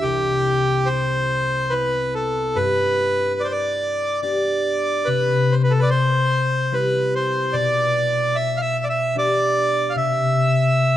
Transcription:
Already playing: D4 E4
0.02 C2 G4
0.86 C5
1.70 B3 C4 E4 B4
2.15 A4
2.55 G2 B4
3.40 D5
3.44 C5
3.52 D5
4.22 B3 D4 G4 D5
5.05 C3 B4
5.52 C5
5.64 B4
5.70 A4
5.80 B4 D5
5.90 C5
6.72 G3 C4 E4 B4
7.15 C5
7.53 B2 D5
8.35 E5
8.57 F5
8.61 E5
8.84 D5
8.89 E5
9.15 B3 D4 G4 D5
9.90 F5
9.95 C3 E5

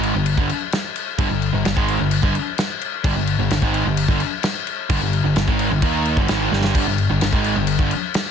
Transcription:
Already playing: G#1 G#2 D#3 G#3
0.03 crash
0.14 G1 G2 D3
0.26 crash
0.38 G1 G2 D3, kick
0.49 crash
0.72 snare, crash
0.96 crash
1.18 G1 G2 D3, kick, crash
1.30 G1 G2 D3
1.42 crash
1.54 G1 G2 D3
1.65 G1 G2 D3, snare, crash
1.76 G#1 G#2 D#3 G#3, kick
1.88 crash
2.00 G1 G2 D3
2.11 crash
2.23 G1 G2 D3, kick
2.35 crash
2.58 snare, crash
2.81 crash
3.04 G1 G2 D3, kick, crash
3.15 G1 G2 D3
3.27 crash
3.38 G1 G2 D3
3.50 G1 G2 D3, snare, crash
3.62 G#1 G#2 D#3 G#3, kick
3.74 crash
3.86 G1 G2 D3
3.97 crash
4.08 G1 G2 D3, kick
4.20 crash
4.43 snare, crash
4.67 crash
4.90 G1 G2 D3, kick, crash
5.01 G1 G2 D3
5.13 crash
5.24 G1 G2 D3
5.36 G1 G2 D3, snare, crash
5.48 G#1 G#2 D#3 G#3, kick
5.59 crash
5.71 G1 G2 D3
5.82 D#2 D#3 A#3 D#4, kick, crash
6.05 crash
6.17 G1 G2 D3, kick
6.28 G#1 G#2 D#3 G#3, snare, crash
6.51 G1 G2 D3 G3, snare
6.64 snare
6.75 G1 G2 D3, kick, crash
6.86 G1 G2 D3
6.98 crash
7.10 G1 G2 D3
7.21 G1 G2 D3, snare, crash
7.33 G#1 G#2 D#3 G#3, kick
7.44 crash
7.56 G1 G2 D3
7.67 crash
7.79 G1 G2 D3, kick
7.91 crash
8.14 snare, crash

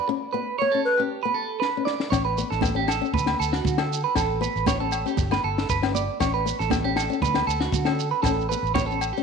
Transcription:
0.08 C#4, muted clean electric guitar stroke
0.33 B3 B4
0.58 B3 C#5
0.72 C#4 A4
0.85 B4
0.98 C#4 G4
1.23 B3 B4
1.34 A4
1.60 B4, snare
1.77 C#4
1.85 D5, snare
2.00 snare
2.10 A1 C#4 C#5, kick, snare, muted conga, low agogo, shekere
2.25 B4
2.38 B3, shekere
2.50 A1 A4, snare, shekere
2.61 B3, kick, snare, high conga, low agogo, shekere
2.75 C#4 G4
2.88 A4, snare, muted conga, low agogo, shekere
3.02 C#4, shekere
3.14 D2 B4, kick, muted conga, high conga
3.18 shekere
3.26 B3, snare, low agogo
3.39 D2 A4, muted conga, shekere
3.53 F#4, snare, shekere
3.64 D3, kick, snare, high conga, shekere
3.78 A4, muted nylon-string guitar stroke, snare, low agogo
3.93 shekere
4.04 B4
4.15 A1 A4, muted nylon-string guitar stroke, kick, snare, muted conga, low agogo, shekere
4.41 B3 B4, shekere
4.56 A1, shekere
4.66 B3 C#5, kick, snare, high conga, low agogo, shekere
4.80 C#4 A4
4.92 muted conga, low agogo, shekere
5.06 C#4 G4, shekere
5.17 G1, kick, snare, muted conga, high conga, low conga, shekere
5.31 B3 B4, snare, low agogo, shekere
5.44 G1 A4
5.58 snare, shekere
5.69 G1 B4, kick, snare, shekere
5.82 C#4, snare, low agogo
5.95 D5, high conga, shekere
6.20 A1 C#4 C#5, kick, snare, muted conga, low agogo, shekere
6.34 B4
6.46 B3, shekere
6.59 A1 A4, snare, shekere
6.70 B3, kick, snare, high conga, low agogo, shekere
6.84 C#4 G4
6.96 A4, snare, muted conga, low agogo, shekere
7.10 C#4, shekere
7.22 D2 B4, kick, snare, muted conga, high conga, shekere
7.34 B3, snare, low agogo, shekere
7.47 D2 A4, muted conga, shekere
7.61 F#4, snare, shekere
7.71 D3, kick, snare, high conga, shekere
7.85 C#4 A4, snare, low agogo
8.00 shekere
8.11 B4
8.23 A1 C#4 A4, kick, snare, muted conga, low agogo, shekere
8.41 shekere
8.49 B3 B4, shekere
8.63 A1, shekere
8.74 B3 C#5, kick, snare, high conga, low agogo, shekere
8.86 A4
8.91 C#4, shekere
9.01 muted conga, low agogo, shekere
9.13 G4, shekere
9.18 C#4

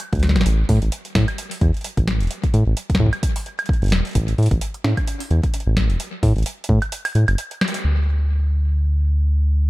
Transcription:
0.00 closed hi-hat
0.13 D2, kick, closed hi-hat
0.15 closed hi-hat
0.19 snare, closed hi-hat
0.23 closed hi-hat
0.27 snare, closed hi-hat
0.31 closed hi-hat
0.36 A1, snare, closed hi-hat
0.41 snare
0.46 A1, closed hi-hat
0.69 A2, kick, open hi-hat
0.82 A1, closed hi-hat
0.92 closed hi-hat
1.05 closed hi-hat
1.15 A2, kick, snare, closed hi-hat
1.28 closed hi-hat, high woodblock
1.38 closed hi-hat
1.51 open hi-hat
1.61 E2, kick, closed hi-hat
1.74 closed hi-hat
1.77 closed hi-hat
1.81 closed hi-hat
1.84 closed hi-hat
1.97 A1, kick, closed hi-hat
2.08 snare, closed hi-hat
2.20 E1, closed hi-hat
2.23 closed hi-hat
2.27 closed hi-hat
2.31 closed hi-hat
2.44 kick, closed hi-hat
2.54 A2, closed hi-hat
2.67 A1
2.77 closed hi-hat
2.90 kick, closed hi-hat
2.95 kick, snare
3.00 A2, kick
3.06 kick
3.13 closed hi-hat, high woodblock
3.23 kick, closed hi-hat
3.36 open hi-hat
3.46 closed hi-hat
3.59 closed hi-hat, high woodblock
3.66 kick, closed hi-hat
3.73 closed hi-hat
3.82 G1, closed hi-hat
3.84 closed hi-hat
3.86 closed hi-hat
3.88 closed hi-hat
3.90 snare, closed hi-hat
3.92 E1, closed hi-hat
4.05 closed hi-hat
4.07 closed hi-hat
4.09 closed hi-hat
4.11 closed hi-hat
4.13 A1, kick, closed hi-hat
4.15 closed hi-hat
4.28 closed hi-hat
4.38 A2, open hi-hat
4.43 open hi-hat
4.46 open hi-hat
4.51 A1, kick, closed hi-hat
4.61 closed hi-hat
4.74 closed hi-hat
4.84 A2, snare
4.97 kick, closed hi-hat, high woodblock
5.07 closed hi-hat
5.20 open hi-hat
5.31 E2, closed hi-hat
5.43 kick, closed hi-hat
5.54 closed hi-hat
5.60 closed hi-hat
5.67 A1
5.77 kick, snare
5.90 E1, closed hi-hat
6.00 closed hi-hat
6.23 A2, kick, open hi-hat
6.36 A1, closed hi-hat
6.38 closed hi-hat
6.43 closed hi-hat
6.46 closed hi-hat
6.64 closed hi-hat
6.69 A2, kick
6.82 closed hi-hat, high woodblock
6.92 closed hi-hat
7.05 open hi-hat, high woodblock
7.15 A2, closed hi-hat
7.28 G1, closed hi-hat, high woodblock
7.38 closed hi-hat
7.51 closed hi-hat
7.61 snare, high woodblock
7.68 closed hi-hat
7.74 closed hi-hat
7.84 D2

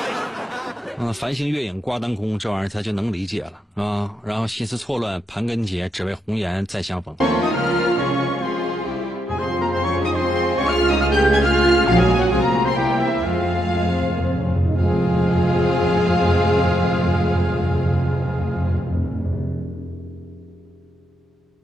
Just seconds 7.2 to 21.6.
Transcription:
Already playing: D#2 F3 A3 C4 F4 A4
7.21 C#4 C#5 C#6
7.43 D#4 D#5 D#6
7.53 C#2 F3 A#3 C#4 F4 A#4 F5 F6
7.97 C2 C3 F3 G#3 C#4 F4 G#4 C#5 C#6
8.40 F3 G#3 C4 F4 G#4 C5 C6
8.84 C2 G3 C4 E4 G4
9.29 F2 F3 G#3 C4 F4 G#4 G#5
9.39 C4 C5 C6
9.61 A#3 A#4 A#5
9.72 C4 C5 C6
9.83 C#4 C#5 C#6
10.04 D#4 D#5 D#6
10.14 C4 C5 C6
10.58 C#2 G#3 C#4 G#4 C#5 C#6
10.68 F4 F5 F6
10.90 D#4 D#5 D#6
11.00 F4 F5 F6
11.11 G4 G5 G6
11.32 G#4 G#5 G#6
11.43 F4 F5 F6
11.87 A#1 F3 A#3 C#4 F4 F#4 F5
11.97 G#3 G#4 G#5
12.20 F#3 F#4 F#5
12.31 C2 G#3 C4 F4 G#4 G#5
12.42 A#3 A#4 A#5
12.65 C4 C5 C6
12.76 G3 A#3 E4 G4 G5
13.00 E3 E4 E5
13.23 F2 F3 G#3 F4 G#4 F5
13.33 F2
13.42 F2
13.50 F2
13.58 F2
13.67 F2
13.74 F2 G#3
13.84 F2 C4
14.01 F2
14.10 F2 A#3
14.20 F2
14.24 F2 C4
14.37 F2 C#4
14.46 F2
14.55 F2
14.63 F2 D#4
14.77 F2 F3 G#3 C4 F4 G#4 F5
14.84 F2
14.92 F2
14.99 F2
15.06 F2
15.14 F2
15.21 F2
15.28 F2
15.35 F2
15.42 F2
15.50 F2
15.57 F2
15.65 F2
15.72 F2
15.78 F2
15.85 F2
15.93 F2
15.99 F2
16.07 F2
16.14 F2
16.21 F2
16.28 F2
16.35 F2
16.43 F2
16.49 F2
16.57 F2
16.63 F2
16.71 F2
16.77 F2
16.85 F2
16.91 F2
16.98 F2
17.05 F2
17.12 F2
17.19 F2
17.26 F2
17.33 F2
17.40 F2
17.47 F2
17.54 F2
17.60 F2
17.68 F2
17.75 F2
17.83 F2
17.90 F2
17.98 F2
18.05 F2
18.12 F2
18.19 F2
18.27 F2
18.34 F2
18.41 F2
18.48 F2
18.56 F2
18.63 F2
18.70 F2
18.77 F2
18.84 F2
18.91 F2
18.98 F2
19.05 F2
19.12 F2
19.19 F2
19.25 F2
19.33 F2

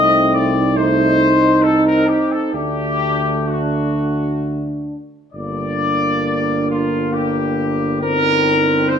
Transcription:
Already playing: C2 A3 C4 D#4 D#5
0.34 D5
0.75 A3 D#4 C5
1.62 C4 A4
1.85 A#4
2.07 G4
2.31 A4
2.53 D2 A3 D4 G4
3.46 F#4
5.33 G1 G3 A#3 D4 D5
6.69 F4
7.13 G4
8.01 C4 D#4 A#4
8.88 C5

